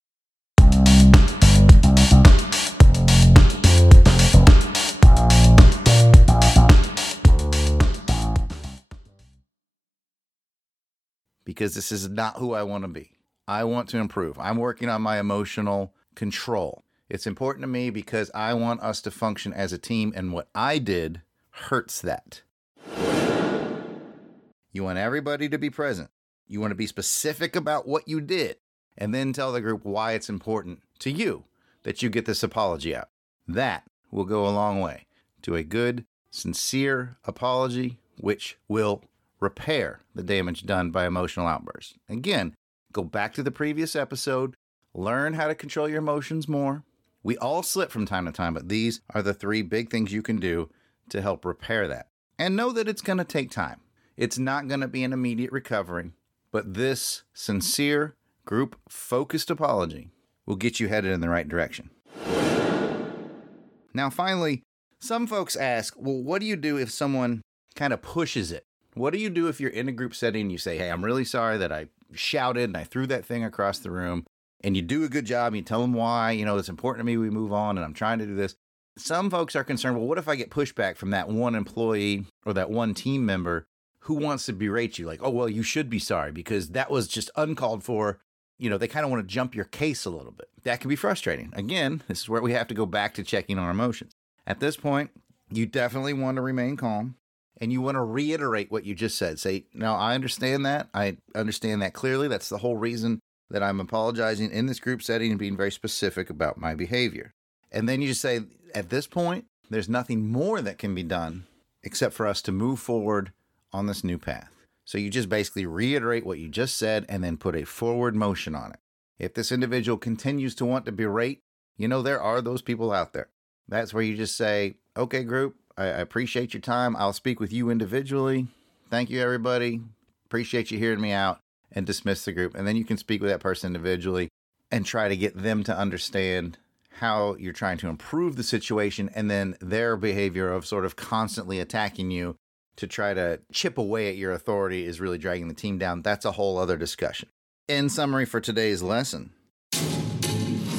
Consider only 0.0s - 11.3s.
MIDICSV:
0, 0, Header, 1, 3, 480
1, 0, Start_track
1, 0, Tempo, 555556
1, 501, Time_signature, 4, 2, 24, 8
1, 9723, End_track
2, 0, Start_track
2, 0, Title_t, "Slap bass"
2, 0, Program_c, 0, 36
2, 502, Note_on_c, 0, 36, 98
2, 1040, Note_off_c, 0, 36, 0
2, 1223, Note_on_c, 0, 31, 82
2, 1521, Note_off_c, 0, 31, 0
2, 1583, Note_on_c, 0, 36, 86
2, 1744, Note_off_c, 0, 36, 0
2, 1823, Note_on_c, 0, 36, 95
2, 1903, Note_off_c, 0, 36, 0
2, 2422, Note_on_c, 0, 29, 98
2, 2960, Note_off_c, 0, 29, 0
2, 3142, Note_on_c, 0, 41, 82
2, 3440, Note_off_c, 0, 41, 0
2, 3504, Note_on_c, 0, 29, 84
2, 3665, Note_off_c, 0, 29, 0
2, 3744, Note_on_c, 0, 29, 95
2, 3824, Note_off_c, 0, 29, 0
2, 4342, Note_on_c, 0, 34, 98
2, 4880, Note_off_c, 0, 34, 0
2, 5064, Note_on_c, 0, 46, 85
2, 5361, Note_off_c, 0, 46, 0
2, 5425, Note_on_c, 0, 34, 88
2, 5585, Note_off_c, 0, 34, 0
2, 5665, Note_on_c, 0, 34, 96
2, 5744, Note_off_c, 0, 34, 0
2, 6262, Note_on_c, 0, 38, 97
2, 6800, Note_off_c, 0, 38, 0
2, 6984, Note_on_c, 0, 33, 81
2, 7281, Note_off_c, 0, 33, 0
2, 7345, Note_on_c, 0, 38, 88
2, 7458, Note_off_c, 0, 38, 0
2, 7463, Note_on_c, 0, 36, 95
2, 7544, Note_off_c, 0, 36, 0
2, 7824, Note_on_c, 0, 43, 85
2, 7940, Note_on_c, 0, 36, 79
2, 7953, Note_off_c, 0, 43, 0
2, 8104, Note_off_c, 0, 36, 0
2, 9723, End_track
3, 0, Start_track
3, 0, Title_t, "Drums"
3, 501, Note_on_c, 9, 36, 121
3, 503, Note_on_c, 9, 42, 68
3, 588, Note_off_c, 9, 36, 0
3, 589, Note_off_c, 9, 42, 0
3, 624, Note_on_c, 9, 42, 41
3, 710, Note_off_c, 9, 42, 0
3, 743, Note_on_c, 9, 46, 102
3, 829, Note_off_c, 9, 46, 0
3, 863, Note_on_c, 9, 42, 40
3, 950, Note_off_c, 9, 42, 0
3, 982, Note_on_c, 9, 36, 106
3, 983, Note_on_c, 9, 42, 66
3, 986, Note_on_c, 9, 38, 121
3, 1068, Note_off_c, 9, 36, 0
3, 1070, Note_off_c, 9, 42, 0
3, 1072, Note_off_c, 9, 38, 0
3, 1106, Note_on_c, 9, 42, 41
3, 1192, Note_off_c, 9, 42, 0
3, 1223, Note_on_c, 9, 46, 105
3, 1310, Note_off_c, 9, 46, 0
3, 1343, Note_on_c, 9, 42, 40
3, 1429, Note_off_c, 9, 42, 0
3, 1462, Note_on_c, 9, 36, 123
3, 1463, Note_on_c, 9, 42, 69
3, 1548, Note_off_c, 9, 36, 0
3, 1550, Note_off_c, 9, 42, 0
3, 1584, Note_on_c, 9, 42, 42
3, 1670, Note_off_c, 9, 42, 0
3, 1701, Note_on_c, 9, 46, 104
3, 1787, Note_off_c, 9, 46, 0
3, 1822, Note_on_c, 9, 42, 42
3, 1909, Note_off_c, 9, 42, 0
3, 1942, Note_on_c, 9, 36, 105
3, 1942, Note_on_c, 9, 42, 67
3, 1945, Note_on_c, 9, 38, 124
3, 2028, Note_off_c, 9, 36, 0
3, 2029, Note_off_c, 9, 42, 0
3, 2031, Note_off_c, 9, 38, 0
3, 2062, Note_on_c, 9, 42, 39
3, 2149, Note_off_c, 9, 42, 0
3, 2181, Note_on_c, 9, 46, 102
3, 2267, Note_off_c, 9, 46, 0
3, 2304, Note_on_c, 9, 42, 40
3, 2391, Note_off_c, 9, 42, 0
3, 2422, Note_on_c, 9, 36, 124
3, 2422, Note_on_c, 9, 42, 68
3, 2508, Note_off_c, 9, 36, 0
3, 2508, Note_off_c, 9, 42, 0
3, 2544, Note_on_c, 9, 42, 40
3, 2631, Note_off_c, 9, 42, 0
3, 2662, Note_on_c, 9, 46, 110
3, 2749, Note_off_c, 9, 46, 0
3, 2785, Note_on_c, 9, 42, 40
3, 2871, Note_off_c, 9, 42, 0
3, 2902, Note_on_c, 9, 36, 108
3, 2903, Note_on_c, 9, 42, 64
3, 2906, Note_on_c, 9, 38, 123
3, 2988, Note_off_c, 9, 36, 0
3, 2990, Note_off_c, 9, 42, 0
3, 2992, Note_off_c, 9, 38, 0
3, 3024, Note_on_c, 9, 42, 41
3, 3110, Note_off_c, 9, 42, 0
3, 3143, Note_on_c, 9, 46, 109
3, 3229, Note_off_c, 9, 46, 0
3, 3264, Note_on_c, 9, 42, 40
3, 3350, Note_off_c, 9, 42, 0
3, 3382, Note_on_c, 9, 36, 125
3, 3382, Note_on_c, 9, 42, 67
3, 3468, Note_off_c, 9, 36, 0
3, 3468, Note_off_c, 9, 42, 0
3, 3503, Note_on_c, 9, 46, 65
3, 3506, Note_on_c, 9, 38, 40
3, 3590, Note_off_c, 9, 46, 0
3, 3592, Note_off_c, 9, 38, 0
3, 3621, Note_on_c, 9, 46, 114
3, 3707, Note_off_c, 9, 46, 0
3, 3743, Note_on_c, 9, 42, 41
3, 3829, Note_off_c, 9, 42, 0
3, 3861, Note_on_c, 9, 42, 66
3, 3862, Note_on_c, 9, 36, 110
3, 3864, Note_on_c, 9, 38, 123
3, 3947, Note_off_c, 9, 42, 0
3, 3949, Note_off_c, 9, 36, 0
3, 3950, Note_off_c, 9, 38, 0
3, 3982, Note_on_c, 9, 42, 40
3, 4069, Note_off_c, 9, 42, 0
3, 4103, Note_on_c, 9, 46, 106
3, 4189, Note_off_c, 9, 46, 0
3, 4224, Note_on_c, 9, 42, 40
3, 4310, Note_off_c, 9, 42, 0
3, 4342, Note_on_c, 9, 36, 125
3, 4342, Note_on_c, 9, 42, 64
3, 4429, Note_off_c, 9, 36, 0
3, 4429, Note_off_c, 9, 42, 0
3, 4463, Note_on_c, 9, 42, 40
3, 4550, Note_off_c, 9, 42, 0
3, 4580, Note_on_c, 9, 46, 112
3, 4667, Note_off_c, 9, 46, 0
3, 4703, Note_on_c, 9, 42, 38
3, 4789, Note_off_c, 9, 42, 0
3, 4821, Note_on_c, 9, 42, 63
3, 4822, Note_on_c, 9, 36, 114
3, 4824, Note_on_c, 9, 38, 123
3, 4908, Note_off_c, 9, 42, 0
3, 4909, Note_off_c, 9, 36, 0
3, 4910, Note_off_c, 9, 38, 0
3, 4942, Note_on_c, 9, 42, 39
3, 5028, Note_off_c, 9, 42, 0
3, 5061, Note_on_c, 9, 46, 115
3, 5148, Note_off_c, 9, 46, 0
3, 5183, Note_on_c, 9, 42, 38
3, 5270, Note_off_c, 9, 42, 0
3, 5302, Note_on_c, 9, 36, 127
3, 5303, Note_on_c, 9, 42, 63
3, 5388, Note_off_c, 9, 36, 0
3, 5390, Note_off_c, 9, 42, 0
3, 5425, Note_on_c, 9, 42, 40
3, 5512, Note_off_c, 9, 42, 0
3, 5544, Note_on_c, 9, 46, 112
3, 5631, Note_off_c, 9, 46, 0
3, 5665, Note_on_c, 9, 42, 39
3, 5752, Note_off_c, 9, 42, 0
3, 5782, Note_on_c, 9, 36, 116
3, 5784, Note_on_c, 9, 42, 64
3, 5787, Note_on_c, 9, 38, 122
3, 5868, Note_off_c, 9, 36, 0
3, 5870, Note_off_c, 9, 42, 0
3, 5873, Note_off_c, 9, 38, 0
3, 5906, Note_on_c, 9, 42, 37
3, 5992, Note_off_c, 9, 42, 0
3, 6023, Note_on_c, 9, 46, 111
3, 6109, Note_off_c, 9, 46, 0
3, 6145, Note_on_c, 9, 42, 39
3, 6232, Note_off_c, 9, 42, 0
3, 6262, Note_on_c, 9, 36, 120
3, 6264, Note_on_c, 9, 42, 65
3, 6348, Note_off_c, 9, 36, 0
3, 6351, Note_off_c, 9, 42, 0
3, 6384, Note_on_c, 9, 42, 39
3, 6471, Note_off_c, 9, 42, 0
3, 6502, Note_on_c, 9, 46, 112
3, 6589, Note_off_c, 9, 46, 0
3, 6625, Note_on_c, 9, 42, 38
3, 6711, Note_off_c, 9, 42, 0
3, 6741, Note_on_c, 9, 36, 107
3, 6743, Note_on_c, 9, 42, 63
3, 6746, Note_on_c, 9, 38, 118
3, 6828, Note_off_c, 9, 36, 0
3, 6829, Note_off_c, 9, 42, 0
3, 6832, Note_off_c, 9, 38, 0
3, 6863, Note_on_c, 9, 42, 38
3, 6949, Note_off_c, 9, 42, 0
3, 6981, Note_on_c, 9, 46, 110
3, 7067, Note_off_c, 9, 46, 0
3, 7103, Note_on_c, 9, 42, 37
3, 7189, Note_off_c, 9, 42, 0
3, 7221, Note_on_c, 9, 36, 127
3, 7221, Note_on_c, 9, 42, 63
3, 7308, Note_off_c, 9, 36, 0
3, 7308, Note_off_c, 9, 42, 0
3, 7343, Note_on_c, 9, 46, 66
3, 7345, Note_on_c, 9, 38, 37
3, 7429, Note_off_c, 9, 46, 0
3, 7432, Note_off_c, 9, 38, 0
3, 7461, Note_on_c, 9, 46, 112
3, 7548, Note_off_c, 9, 46, 0
3, 7582, Note_on_c, 9, 42, 38
3, 7669, Note_off_c, 9, 42, 0
3, 7700, Note_on_c, 9, 42, 61
3, 7701, Note_on_c, 9, 36, 114
3, 7703, Note_on_c, 9, 38, 115
3, 7787, Note_off_c, 9, 36, 0
3, 7787, Note_off_c, 9, 42, 0
3, 7789, Note_off_c, 9, 38, 0
3, 7822, Note_on_c, 9, 42, 38
3, 7908, Note_off_c, 9, 42, 0
3, 7940, Note_on_c, 9, 46, 112
3, 8027, Note_off_c, 9, 46, 0
3, 8063, Note_on_c, 9, 42, 38
3, 8149, Note_off_c, 9, 42, 0
3, 9723, End_track
0, 0, End_of_file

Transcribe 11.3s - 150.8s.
because this is not who I want to be. I want to improve. I'm working on my emotional control. It's important to me because I want us to function as a team, and what I did hurts that. You want everybody to be present. You want to be specific about what you did, and then tell the group why it's important to you that you get this apology out. That will go a long way to a good, sincere apology, which will repair the damage done by emotional outbursts. Again, go back to the previous episode, learn how to control your emotions more. We all slip from time to time, but these are the three big things you can do to help repair that. And know that it's going to take time. It's not going to be an immediate recovery, but this sincere, group focused apology will get you headed in the right direction. Now, finally, some folks ask, well, what do you do if someone kind of pushes it? What do you do if you're in a group setting and you say, hey, I'm really sorry that I shouted and I threw that thing across the room? And you do a good job, you tell them why, you know, it's important to me we move on and I'm trying to do this. Some folks are concerned, well, what if I get pushback from that one employee or that one team member who wants to berate you? Like, oh, well, you should be sorry because that was just uncalled for. You know, they kind of want to jump your case a little bit. That can be frustrating. Again, this is where we have to go back to checking our emotions. At this point, you definitely want to remain calm and you want to reiterate what you just said. Say, now I understand that. I understand that clearly. That's the whole reason that I'm apologizing in this group setting and being very specific about my behavior. And then you just say, at this point, there's nothing more that can be done except for us to move forward on this new path. So you just basically reiterate what you just said and then put a forward motion on it. If this individual continues to want to berate, you know, there are those people out there. That's where you just say, okay, group, I appreciate your time. I'll speak with you individually. Thank you, everybody. Appreciate you hearing me out and dismiss the group. And then you can speak with that person individually and try to get them to understand how you're trying to improve the situation and then their behavior of sort of constantly attacking you to try to chip away at your authority is really dragging the team down. That's a whole other discussion. In summary for today's lesson,